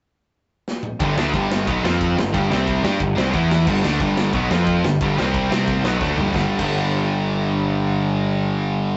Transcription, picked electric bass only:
0, 0, Header, 1, 2, 480
1, 0, Start_track
1, 0, Key_signature, 1, "major"
1, 0, Tempo, 334262
1, 1437, Time_signature, 4, 2, 24, 8
1, 12879, End_track
2, 0, Start_track
2, 0, Title_t, "Picked electric bass"
2, 0, Program_c, 0, 34
2, 1438, Note_on_c, 0, 31, 85
2, 1662, Note_off_c, 0, 31, 0
2, 1674, Note_on_c, 0, 38, 92
2, 1900, Note_off_c, 0, 38, 0
2, 1919, Note_on_c, 0, 31, 89
2, 2368, Note_off_c, 0, 31, 0
2, 2396, Note_on_c, 0, 35, 105
2, 2623, Note_off_c, 0, 35, 0
2, 2648, Note_on_c, 0, 41, 101
2, 3093, Note_off_c, 0, 41, 0
2, 3120, Note_on_c, 0, 31, 76
2, 3345, Note_off_c, 0, 31, 0
2, 3356, Note_on_c, 0, 31, 91
2, 3583, Note_off_c, 0, 31, 0
2, 3598, Note_on_c, 0, 36, 85
2, 4047, Note_off_c, 0, 36, 0
2, 4071, Note_on_c, 0, 43, 93
2, 4300, Note_off_c, 0, 43, 0
2, 4310, Note_on_c, 0, 31, 79
2, 4539, Note_off_c, 0, 31, 0
2, 4550, Note_on_c, 0, 36, 102
2, 4779, Note_off_c, 0, 36, 0
2, 4795, Note_on_c, 0, 40, 100
2, 5243, Note_off_c, 0, 40, 0
2, 5267, Note_on_c, 0, 31, 94
2, 5496, Note_off_c, 0, 31, 0
2, 5504, Note_on_c, 0, 38, 86
2, 5734, Note_off_c, 0, 38, 0
2, 5741, Note_on_c, 0, 31, 84
2, 6193, Note_off_c, 0, 31, 0
2, 6221, Note_on_c, 0, 35, 107
2, 6450, Note_off_c, 0, 35, 0
2, 6476, Note_on_c, 0, 41, 112
2, 6919, Note_off_c, 0, 41, 0
2, 6953, Note_on_c, 0, 31, 76
2, 7175, Note_off_c, 0, 31, 0
2, 7191, Note_on_c, 0, 31, 84
2, 7413, Note_off_c, 0, 31, 0
2, 7426, Note_on_c, 0, 36, 85
2, 7871, Note_off_c, 0, 36, 0
2, 7916, Note_on_c, 0, 36, 94
2, 8356, Note_off_c, 0, 36, 0
2, 8391, Note_on_c, 0, 35, 99
2, 8610, Note_off_c, 0, 35, 0
2, 8627, Note_on_c, 0, 38, 86
2, 8847, Note_off_c, 0, 38, 0
2, 8871, Note_on_c, 0, 31, 85
2, 9089, Note_off_c, 0, 31, 0
2, 9111, Note_on_c, 0, 31, 94
2, 9240, Note_off_c, 0, 31, 0
2, 9465, Note_on_c, 0, 31, 106
2, 12879, Note_off_c, 0, 31, 0
2, 12879, End_track
0, 0, End_of_file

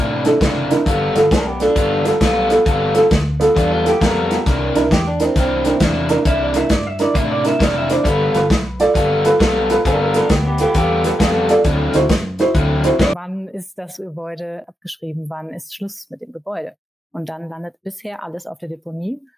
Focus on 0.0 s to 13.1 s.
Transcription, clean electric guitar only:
0, 0, Header, 1, 2, 480
1, 0, Start_track
1, 0, Tempo, 449438
1, 916, Time_signature, 4, 2, 24, 8
1, 14030, End_track
2, 0, Start_track
2, 0, Title_t, "Clean electric guitar"
2, 0, Program_c, 0, 27
2, 1401, Note_on_c, 0, 62, 71
2, 1411, Note_on_c, 0, 70, 64
2, 1560, Note_off_c, 0, 62, 0
2, 1560, Note_on_c, 0, 59, 57
2, 1567, Note_off_c, 0, 70, 0
2, 1567, Note_on_c, 0, 67, 63
2, 1719, Note_off_c, 0, 67, 0
2, 1720, Note_off_c, 0, 59, 0
2, 1731, Note_on_c, 0, 62, 93
2, 2192, Note_off_c, 0, 62, 0
2, 3823, Note_on_c, 0, 62, 89
2, 3978, Note_off_c, 0, 62, 0
2, 3978, Note_on_c, 0, 65, 61
2, 4127, Note_off_c, 0, 65, 0
2, 4144, Note_on_c, 0, 67, 72
2, 4290, Note_off_c, 0, 67, 0
2, 4303, Note_on_c, 0, 70, 74
2, 5227, Note_off_c, 0, 70, 0
2, 5262, Note_on_c, 0, 67, 87
2, 5410, Note_off_c, 0, 67, 0
2, 5417, Note_on_c, 0, 62, 68
2, 5594, Note_off_c, 0, 62, 0
2, 5594, Note_on_c, 0, 60, 80
2, 5736, Note_off_c, 0, 60, 0
2, 5756, Note_on_c, 0, 60, 75
2, 6208, Note_off_c, 0, 60, 0
2, 6698, Note_on_c, 0, 76, 90
2, 6867, Note_off_c, 0, 76, 0
2, 6867, Note_on_c, 0, 74, 74
2, 7018, Note_off_c, 0, 74, 0
2, 7018, Note_on_c, 0, 76, 74
2, 7175, Note_off_c, 0, 76, 0
2, 7175, Note_on_c, 0, 74, 66
2, 7335, Note_off_c, 0, 74, 0
2, 7335, Note_on_c, 0, 76, 87
2, 7487, Note_off_c, 0, 76, 0
2, 7496, Note_on_c, 0, 74, 72
2, 7649, Note_off_c, 0, 74, 0
2, 7649, Note_on_c, 0, 76, 86
2, 7804, Note_off_c, 0, 76, 0
2, 7813, Note_on_c, 0, 74, 77
2, 7965, Note_off_c, 0, 74, 0
2, 7984, Note_on_c, 0, 76, 74
2, 8148, Note_off_c, 0, 76, 0
2, 8148, Note_on_c, 0, 74, 69
2, 8293, Note_off_c, 0, 74, 0
2, 8308, Note_on_c, 0, 76, 77
2, 8463, Note_off_c, 0, 76, 0
2, 8463, Note_on_c, 0, 74, 75
2, 8625, Note_off_c, 0, 74, 0
2, 8625, Note_on_c, 0, 71, 89
2, 9547, Note_off_c, 0, 71, 0
2, 10530, Note_on_c, 0, 62, 78
2, 10540, Note_on_c, 0, 70, 66
2, 10682, Note_off_c, 0, 62, 0
2, 10685, Note_off_c, 0, 70, 0
2, 10694, Note_on_c, 0, 62, 59
2, 10705, Note_on_c, 0, 70, 68
2, 10834, Note_off_c, 0, 62, 0
2, 10843, Note_off_c, 0, 70, 0
2, 10847, Note_on_c, 0, 62, 64
2, 10855, Note_on_c, 0, 70, 75
2, 11007, Note_off_c, 0, 62, 0
2, 11007, Note_on_c, 0, 59, 70
2, 11013, Note_off_c, 0, 70, 0
2, 11013, Note_on_c, 0, 67, 71
2, 11162, Note_off_c, 0, 67, 0
2, 11166, Note_off_c, 0, 59, 0
2, 11176, Note_on_c, 0, 59, 68
2, 11185, Note_on_c, 0, 67, 63
2, 11317, Note_off_c, 0, 59, 0
2, 11323, Note_off_c, 0, 67, 0
2, 11330, Note_on_c, 0, 59, 73
2, 11336, Note_on_c, 0, 67, 81
2, 11476, Note_off_c, 0, 59, 0
2, 11482, Note_off_c, 0, 67, 0
2, 11495, Note_on_c, 0, 67, 85
2, 12418, Note_off_c, 0, 67, 0
2, 13898, Note_on_c, 0, 74, 80
2, 14030, Note_off_c, 0, 74, 0
2, 14030, End_track
0, 0, End_of_file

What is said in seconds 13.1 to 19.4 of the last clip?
Wann ist das Gebäude abgeschrieben? Wann ist Schluss mit dem Gebäude? Und dann landet bisher alles auf der Deponie.